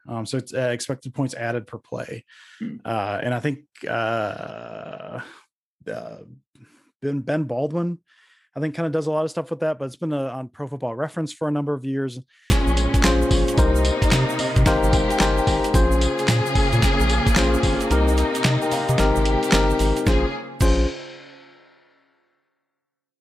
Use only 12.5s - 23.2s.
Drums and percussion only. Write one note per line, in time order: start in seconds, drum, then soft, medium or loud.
12.50 kick loud
12.50 snare medium
12.50 closed hi-hat medium
12.50 shaker medium
12.67 shaker medium
12.77 closed hi-hat medium
12.77 tambourine medium
12.94 kick loud
12.94 closed hi-hat medium
12.94 shaker soft
13.03 snare loud
13.03 clap loud
13.03 closed hi-hat medium
13.03 tambourine medium
13.03 shaker medium
13.22 shaker medium
13.31 kick medium
13.31 open hi-hat medium
13.31 tambourine medium
13.48 closed hi-hat medium
13.48 shaker soft
13.58 kick loud
13.58 closed hi-hat medium
13.58 tambourine medium
13.58 shaker medium
13.75 shaker medium
13.85 closed hi-hat medium
13.85 tambourine medium
14.02 kick medium
14.02 closed hi-hat medium
14.02 shaker medium
14.11 snare loud
14.11 clap medium
14.11 closed hi-hat medium
14.11 tambourine medium
14.11 shaker medium
14.29 shaker soft
14.39 open hi-hat medium
14.39 tambourine medium
14.56 kick loud
14.56 closed hi-hat medium
14.56 shaker medium
14.66 kick loud
14.66 snare medium
14.66 closed hi-hat medium
14.66 shaker medium
14.83 shaker medium
14.93 kick loud
14.93 closed hi-hat medium
14.93 tambourine medium
15.10 closed hi-hat medium
15.10 shaker medium
15.20 snare loud
15.20 clap medium
15.20 closed hi-hat medium
15.20 tambourine medium
15.20 shaker medium
15.38 shaker medium
15.47 kick medium
15.47 open hi-hat medium
15.47 tambourine medium
15.64 closed hi-hat medium
15.64 shaker soft
15.74 kick loud
15.74 closed hi-hat medium
15.74 tambourine medium
15.74 shaker medium
15.92 shaker soft
16.01 closed hi-hat medium
16.01 tambourine medium
16.19 closed hi-hat medium
16.19 shaker medium
16.28 snare loud
16.28 clap medium
16.28 closed hi-hat medium
16.28 tambourine medium
16.28 shaker medium
16.46 shaker medium
16.55 kick loud
16.55 open hi-hat medium
16.55 tambourine medium
16.73 closed hi-hat soft
16.73 shaker medium
16.82 kick loud
16.82 snare medium
16.82 closed hi-hat medium
16.82 shaker medium
17.00 shaker medium
17.09 closed hi-hat medium
17.09 tambourine medium
17.27 kick medium
17.27 closed hi-hat medium
17.27 shaker medium
17.36 snare loud
17.36 clap medium
17.36 closed hi-hat medium
17.36 tambourine medium
17.36 shaker medium
17.54 shaker medium
17.63 kick medium
17.63 open hi-hat medium
17.63 tambourine medium
17.81 closed hi-hat medium
17.81 shaker soft
17.91 closed hi-hat medium
17.91 shaker medium
18.08 shaker soft
18.17 closed hi-hat medium
18.17 shaker soft
18.35 closed hi-hat medium
18.35 shaker medium
18.44 snare loud
18.44 clap medium
18.44 closed hi-hat medium
18.44 shaker medium
18.62 shaker soft
18.71 open hi-hat medium
18.71 shaker medium
18.89 closed hi-hat soft
18.89 shaker medium
18.98 snare medium
18.98 closed hi-hat medium
18.98 shaker medium
19.16 shaker medium
19.25 closed hi-hat medium
19.43 closed hi-hat medium
19.43 shaker soft
19.52 snare loud
19.52 clap medium
19.52 closed hi-hat medium
19.52 shaker medium
19.70 shaker medium
19.79 open hi-hat medium
19.79 shaker soft
19.97 closed hi-hat medium
19.97 shaker medium
20.06 kick loud
20.06 snare medium
20.06 shaker medium
20.61 kick loud
20.61 crash medium
20.61 shaker medium